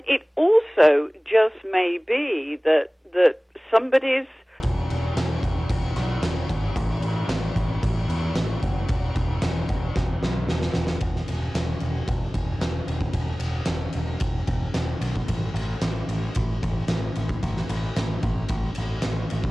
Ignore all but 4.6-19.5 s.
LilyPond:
<<
  \new Staff \with { instrumentName = "Picked electric bass" } { \clef bass \time 4/4 \key a \major \tempo 4 = 112 e,,8 e,,8 e,,8 e,,8 e,,8 b,,8 e,,8 gis,,8 | a,,8 a,,8 a,,8 a,,8 a,,8 e,8 a,,8 fis,,8 | e,,8 e,,8 e,,8 e,,8 e,,8 b,,8 e,,8 e,,8 | e,,8 e,,8 e,,8 e,,8 e,,8 e,,8 e,,8 e,,8 |
e,,8 e,,8 e,,8 e,,8 e,,8 e,,8 e,,8 b,,8 | a,,8 a,,8 a,,8 a,,8 a,,8 a,,8 a,,8 a,,8 | a,,8 a,,8 a,,8 a,,8 a,,8 a,,8 a,,8 a,,8 | }
  \new DrumStaff \with { instrumentName = "Drums" } \drummode { \time 4/4 <cymc bd>8 cymc8 <cymc sn>8 <cymc bd>8 <cymc bd>8 <cymc sn>8 <cymc sn>8 <cymc bd>8 | <cymc bd>8 cymc8 <cymc sn>8 <cymc bd>8 <cymc bd>8 cymc8 <cymc sn>8 <cymc bd>8 | <cymc bd>8 <cymc bd>8 <cymc sn>8 <cymc bd>8 <bd sn>8 sn8 sn16 sn16 sn16 sn16 | <bd cymr>16 sn16 cymr8 <cymr sn>8 cymr8 <bd cymr>8 <bd cymr>8 <cymr sn>8 cymr16 bd16 |
<bd cymr>8 cymr8 <cymr sn>8 cymr8 <bd cymr>8 <bd cymr>8 <cymr sn>8 cymr16 bd16 | <bd cymr>8 cymr8 <cymr sn>8 cymr8 <bd cymr>8 <bd cymr>8 <cymr sn>8 cymr16 bd16 | <bd cymr>16 sn16 cymr8 <cymr sn>8 <bd cymr>8 <bd cymr>8 cymr8 <cymr sn>8 cymr16 bd16 | }
>>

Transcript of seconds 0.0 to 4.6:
it also just may be that that somebody's